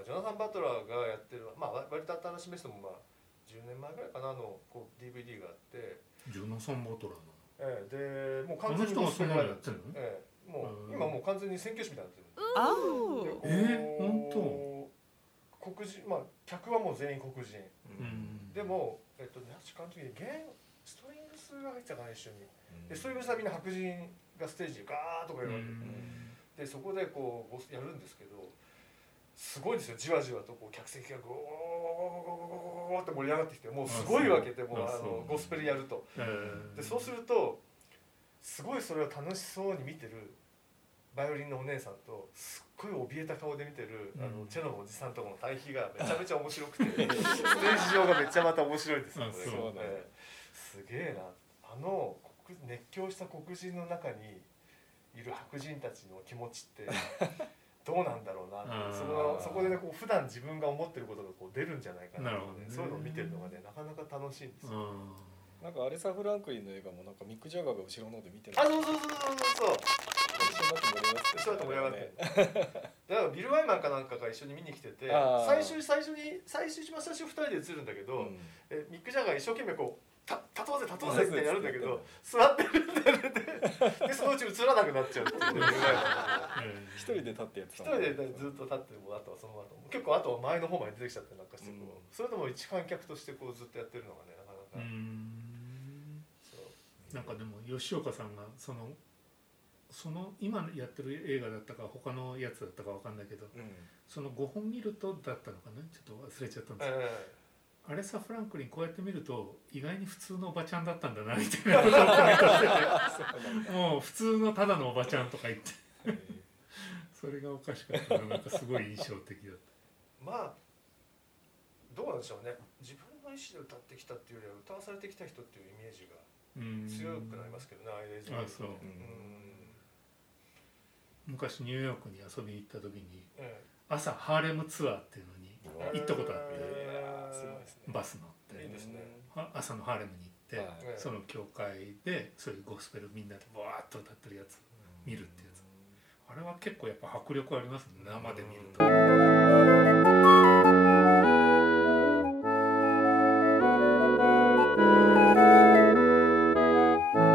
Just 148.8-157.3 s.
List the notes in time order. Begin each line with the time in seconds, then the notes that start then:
Already playing: A2 D4 G#4
148.88 E3 C4 A4 E5
149.08 C5
149.19 F5
149.28 E5
149.47 D5
149.66 C5
149.85 E5
150.04 F#2 F#3 C#4 A4 A5
150.24 C#6
150.44 B5
150.64 F#3 C#4 A4 A5
150.83 G#5
150.93 D4
151.04 F#5
151.23 E2 B3 E4 B4 G#5
151.84 B3 E5
152.05 D4
152.24 C#4 G#5
152.43 A2 C#4 E4 A4 A5
152.83 G#5
153.03 F#5
153.42 E5
153.61 D2 B3 F#4 B4 F#5
153.80 D5
154.00 E5
154.18 B3 F#4 B4 F#5
154.57 A5
154.76 D2 G#3 E4 B4 B5
155.16 G#5
155.35 C#2 A3 E4 A4 F#5
155.75 E5
155.94 E2 B3 E4 A4 B4
156.55 E2 B3 E4 G#4 E5
156.75 F#5
156.94 G#5
157.14 A2 E3 C#4 A4 A5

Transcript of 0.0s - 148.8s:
ジョナサン・バトラーがやってるまあわ割と新しめしてもまあ 10年前ぐらいかなのこう DVD があって、ジョナサン・バトラーの。ええでもうあの人がそんなのやってんの？ええもううん今もう完全に選挙師みたいになってる。あえー本当？黒人まあ客はもう全員黒人。うん。でもえっとね時間的に弦ストリングスが入ってたかな一緒に。でストリングスはみんな白人がステージでガーッとかやるわけ、でそこでこうごやるんですけどすごいですよじわじわとこう客席がゴーゴーゴーゴーゴーゴーって盛り上がってきてもうすごいわけでもうあのゴスペルやると。えーでそうするとすごいそれを楽しそうに見てるバイオリンのお姉さんとすっごい怯えた顔で見てるあうん。のチェロのおじさんとかの対比が めちゃめちゃ面白くてステージ上がめっちゃまた面白いですよ。ねすげえな。あの黒熱狂した黒人の中にいる白人たちの気持ちってどうなんだろうなそのそこでねこう普段自分が思ってることがこう出るんじゃないかなとかねね。そういうのを見てるのがねなかなか楽しいんですよ。うん。なんかアレサ・フランクリンの映画もなんかミック・ジャガーが後ろの方で見てるあそうそうそうそうそうそう。一緒になって盛り上がって一緒になって盛り上がって だからビル・ワイマンかなんかが一緒に見に来てて最初最初に最初一番最初2人で映るんだけど、うん。えミック・ジャガーが一生懸命こう「た立とうぜ立とうぜ」ってやるんだけうどん座ってるんだよね。でそのうち映らなくなっちゃうっていう。ね一人で立ってやって一たもん人でずっと立ってもうあとはその後結構あとは前の方まで出てきちゃってなんかしてこう、うん。それでも一観客としてこうずっとやってるのがねなかなか、うん。そう。なんかでも吉岡さんがそのその今やってる映画だったか他のやつだったかわかんないけどうん。その5本見るとだったのかな？ちょっと忘れちゃったんですけど、えアレサ・フランクリンこうやって見ると意外に普通のおばちゃんだったんだなみたいなことをコメントして。てもう普通のただのおばちゃんとか言って。それがおかしかったのなんかすごい印象的だっえまあどうなんでしょうね。自分の意思で歌ってきたっていうよりは歌わされてきた人っていうイメージがたうん強くなりますけどねああいう映像あそう。昔ニューヨークに遊びに行った時にえ朝ハーレムツアーっていうのにえ行ったことあってバス乗って。朝のハーレムに行って、その教会でそういうゴスペルみんなでバーッと歌ってるやつ見るってやつ。あれは結構やっぱ迫力ありますね生で見ると。